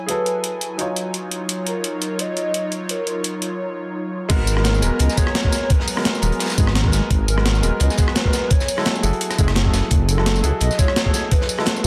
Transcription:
Already playing: F#3 E4 C#5 G#5
0.06 E4 F#4 G#4 B4, closed hi-hat
0.11 A4
0.26 closed hi-hat
0.44 closed hi-hat
0.61 closed hi-hat
0.77 F#3 D#4 F4 C#5, closed hi-hat
0.81 C#5
0.96 closed hi-hat
1.14 closed hi-hat
1.31 closed hi-hat
1.49 closed hi-hat
1.67 A#4, closed hi-hat
1.84 closed hi-hat
2.02 closed hi-hat
2.19 D#5, closed hi-hat
2.37 closed hi-hat
2.54 closed hi-hat
2.72 closed hi-hat
2.89 A#4, closed hi-hat
3.07 closed hi-hat
3.24 closed hi-hat
3.42 closed hi-hat
4.29 G#1 F#3 G#3 B3 F#4 A#4 G#5 A#5, kick, closed hi-hat, crash
4.47 A#4, closed hi-hat, tambourine
4.56 G#3 B3 F#4 A#4, cross-stick
4.64 snare, closed hi-hat
4.74 tambourine
4.81 D#1 G#3 B3 F#4 A#4, closed hi-hat, tambourine
4.99 C#2 D#5, closed hi-hat
5.09 snare, tambourine
5.17 G#3 B3 F#4 G#4 C#5, kick, snare, closed hi-hat, tambourine
5.27 cross-stick
5.35 snare, closed hi-hat
5.42 G#3 B3 F#4, kick
5.47 A#4
5.52 snare, closed hi-hat, tambourine
5.70 B4, kick, closed hi-hat
5.80 snare
5.88 closed hi-hat, open hi-hat, tambourine
5.96 G#3 B3 F#4 A#4, cross-stick, snare
6.05 snare, closed hi-hat
6.15 tambourine
6.22 D#1 G#3 B3 F#4 A#4, closed hi-hat, tambourine
6.32 closed hi-hat
6.40 snare, closed hi-hat
6.45 snare, closed hi-hat
6.50 snare, closed hi-hat, tambourine
6.57 G#1 G#3 B3 F#4 G#4, kick, closed hi-hat, tambourine
6.67 cross-stick, snare
6.75 snare, closed hi-hat
6.83 G#3 B3 F#4, kick
6.87 A#4
6.92 G#1, snare, closed hi-hat, tambourine
7.10 G#1, kick, closed hi-hat
7.28 A#4, closed hi-hat, tambourine
7.36 G#3 B3 F#4 A#4, cross-stick
7.45 snare, closed hi-hat
7.55 tambourine
7.62 D#1 G#3 B3 F#4 A#4, closed hi-hat, tambourine
7.80 C#2 D#5, closed hi-hat
7.90 snare, tambourine
7.97 G#3 B3 F#4 G#4 B4, kick, snare, closed hi-hat, tambourine
8.08 cross-stick
8.15 snare, closed hi-hat
8.24 G#3 B3 F#4 A#4, kick
8.33 snare, closed hi-hat, tambourine
8.50 F#3 E4 C#5, kick, closed hi-hat
8.60 snare, tambourine
8.68 closed hi-hat, open hi-hat, tambourine
8.77 G#3 E4 F#4 A4, cross-stick, snare
8.85 snare, closed hi-hat
8.95 tambourine
9.03 F#1 E4 F#4 G#4 A4, closed hi-hat, tambourine
9.13 closed hi-hat
9.21 closed hi-hat
9.30 cross-stick, snare, closed hi-hat, tambourine
9.38 F#1 G#3 E4 F#4 G#4, kick, closed hi-hat, tambourine
9.48 cross-stick, snare, closed hi-hat
9.55 snare, closed hi-hat
9.64 E4 F#4 G#4, kick
9.68 A4
9.73 F#1, snare, closed hi-hat, tambourine
9.91 F#1 D#5, kick, closed hi-hat
10.09 A4, closed hi-hat, tambourine
10.17 G#3 E4 F#4 A4, cross-stick
10.26 snare, closed hi-hat
10.36 tambourine
10.43 C#2 E4 F#4 G#4 A4, closed hi-hat, tambourine
10.61 B1 D#5, closed hi-hat
10.71 snare, tambourine
10.78 G#3 E4 F#4 G#4 C#5, kick, snare, closed hi-hat, tambourine
10.88 cross-stick
10.96 snare, closed hi-hat
11.04 E4 F#4 G#4, kick
11.08 A4
11.14 snare, closed hi-hat, tambourine
11.31 B4, kick, closed hi-hat
11.41 snare
11.49 closed hi-hat, open hi-hat, tambourine
11.58 G#3 E4 F#4 A4, cross-stick, snare
11.66 snare, closed hi-hat
11.76 tambourine

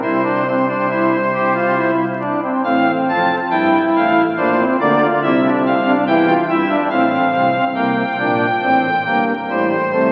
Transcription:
0.02 C2 C3 E4 C5
0.24 D4
0.46 C4
0.68 D4
0.89 E4
1.35 G4
1.55 F4
1.77 E4
2.21 D4
2.43 C4
2.64 A1 A2 C4 F5
3.09 F1 F2 A5
3.51 G1 G2 E4 G5
3.95 A1 A2 F5
4.38 A#1 A#2 D4 C5
4.58 C4
4.80 D2 D3 A#3 D5
5.01 F4
5.23 C2 C3 E4 E5
5.45 D4
5.66 C4 F5
5.86 D4
6.07 E2 E3 E4 G5
6.27 F4
6.50 G1 G2 E4 E5
6.70 D4
6.90 A1 A2 C4 F5
7.32 C2 C3
7.75 C2 C3 A#3 G5
8.18 A#1 A#2 D4
8.61 A1 A2 C4
9.06 G1 G2 A#3
9.49 A1 A2 G3 C5
9.92 C2 C3 A3

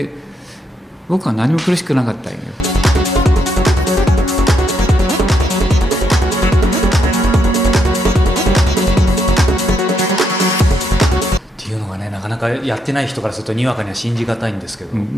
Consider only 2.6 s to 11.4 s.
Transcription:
Already playing: F#3 C#4 F#4 C#5 F#5
2.64 F#3, open hi-hat, high bongo, maracas
2.75 F#1 F#3, closed hi-hat, maracas
2.85 C#4 F#4, kick, clap, closed hi-hat, maracas
2.95 C#2 F#3 F#4, closed hi-hat, high bongo, maracas
3.05 F#3, open hi-hat, maracas
3.14 F#1 F4, closed hi-hat, high bongo, maracas
3.26 F#3 F#4, kick, closed hi-hat, maracas
3.36 F#1 F#3, closed hi-hat, high bongo, maracas
3.46 F#4, open hi-hat, maracas
3.56 F#1 F#3, closed hi-hat, maracas
3.66 F#3 F#4, kick, clap, closed hi-hat, high bongo, maracas
3.76 C#2 F#4, closed hi-hat, maracas
3.87 F#3, open hi-hat, high bongo, maracas
3.97 F#1 F#3 G4, closed hi-hat, maracas
4.07 F#3 A#3 C#4, kick, closed hi-hat, maracas
4.17 F#1 F#3, closed hi-hat, high bongo, maracas
4.28 F#3, open hi-hat, maracas
4.38 F#1 F#3, closed hi-hat, maracas
4.48 A#3 C#4 F#4, kick, clap, closed hi-hat, high bongo, maracas
4.52 B5
4.58 C#2 F#3 F#4, closed hi-hat, maracas
4.68 F#3, open hi-hat, high bongo, maracas
4.79 F#1 F#3 A#3, closed hi-hat, maracas
4.89 F#3 F#4, kick, closed hi-hat, high bongo, maracas
4.99 F#1 F#3, closed hi-hat, maracas
5.09 B3 F#4, open hi-hat, maracas
5.20 F#1 F#3 G3, closed hi-hat, high bongo, maracas
5.29 F#3, kick, clap, closed hi-hat, maracas
5.40 C#2 A#3, closed hi-hat, high bongo, maracas
5.50 F#3, open hi-hat, maracas
5.60 F#1 F#3, closed hi-hat, high bongo, maracas
5.70 F#3 B3, kick, closed hi-hat, maracas
5.81 F#1 C#3 F#3, closed hi-hat, maracas
5.91 C#3, open hi-hat, high bongo, maracas
6.01 F#1 C#3 F#3, closed hi-hat, maracas
6.11 F#3 B3 F#4, kick, clap, closed hi-hat, high bongo, maracas
6.22 C#2 C#3 F#4, closed hi-hat, maracas
6.32 C#3, open hi-hat, high bongo, maracas
6.42 F#1 F#3, closed hi-hat, maracas
6.52 C#3 F#4, kick, closed hi-hat, maracas
6.62 F#1 C#3 F#3, closed hi-hat, high bongo, maracas
6.72 A#3 F#4, open hi-hat, maracas
6.83 F#1 C#3 G3, closed hi-hat, high bongo, maracas
6.93 C#3, kick, clap, closed hi-hat, maracas
7.03 C#2 F#3, closed hi-hat, high bongo, maracas
7.13 C#3 F#3, open hi-hat, maracas
7.23 F#1 C#3, closed hi-hat, maracas
7.34 F#3 C#4, kick, closed hi-hat, high bongo, maracas
7.44 F#1 F#3, closed hi-hat, maracas
7.54 F#3, open hi-hat, high bongo, maracas
7.64 F#1 F#3, closed hi-hat, maracas
7.75 C#4 F#4, kick, clap, closed hi-hat, high bongo, maracas
7.85 C#2 F#3 F#4, closed hi-hat, maracas
7.94 F#3, open hi-hat, maracas
8.05 F#1 F#3 A#3, closed hi-hat, high bongo, maracas
8.15 F#3 F#4, kick, closed hi-hat, maracas
8.26 F#1 F#3, closed hi-hat, high bongo, maracas
8.36 B3 F#4, open hi-hat, maracas
8.46 F#1 F#3 G3, closed hi-hat, high bongo, maracas
8.56 F#3, kick, clap, closed hi-hat, maracas
8.67 C#2 A#3, closed hi-hat, maracas
8.77 F#3, open hi-hat, high bongo, maracas
8.87 F#1 F#3, closed hi-hat, maracas
8.97 F#3 C#4, kick, closed hi-hat, high bongo, maracas
9.06 F#1 F#3, open hi-hat, maracas
9.17 F#3, open hi-hat, high bongo, maracas
9.28 F#1 F#3, closed hi-hat, maracas
9.38 C#4 F#4, kick, clap, closed hi-hat, maracas
9.48 C#2 F#3 F#4, closed hi-hat, high bongo, maracas
9.58 F#3, open hi-hat, maracas
9.69 F#1 F#3 B3, closed hi-hat, high bongo, maracas
9.79 F#3 F#4, closed hi-hat, reverse cymbal, maracas
9.89 F#3, closed hi-hat, high bongo, maracas
9.98 F#3, open hi-hat, maracas
10.09 F#3 G3, closed hi-hat, maracas
10.20 F#3 F#4, clap, closed hi-hat, high bongo, maracas
10.30 F#3, closed hi-hat, maracas
10.40 F#3, open hi-hat, high bongo, maracas
10.50 F#3, closed hi-hat, maracas
10.60 F#3 C#4, kick, closed hi-hat, crash, maracas
10.71 F#1 F#3, closed hi-hat, high bongo, maracas
10.80 F#3, open hi-hat, maracas
10.91 F#1 F#3, closed hi-hat, maracas
11.01 A#3 C#4 F#4, kick, clap, closed hi-hat, high bongo, maracas
11.05 F#5
11.11 C#2 F#3 F#4, closed hi-hat, maracas
11.22 F#3, open hi-hat, high bongo, maracas
11.32 F#1 F#3 A#3, closed hi-hat, maracas

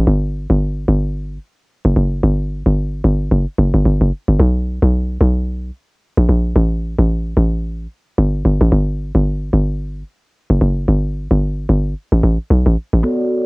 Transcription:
0.07 G1
0.50 G1
0.88 G1
1.85 F#1
1.96 F#1
2.23 G1
2.66 G1
3.04 G1
3.31 F#1
3.58 F#1
3.74 G1
3.85 G1
4.01 F#1
4.28 G1
4.39 B1
4.82 B1
5.21 B1
6.17 A#1
6.29 A#1
6.56 A1
6.99 A1
7.37 A1
8.18 G1
8.45 G1
8.61 A1
8.72 G1
9.15 G1
9.53 G1
10.50 F#1
10.61 F#1
10.88 G1
11.31 G1
11.69 G1
12.12 A1
12.23 A1
12.50 B1
12.66 A1
12.93 A1
13.03 B3 F#4 A4 C#5 D5

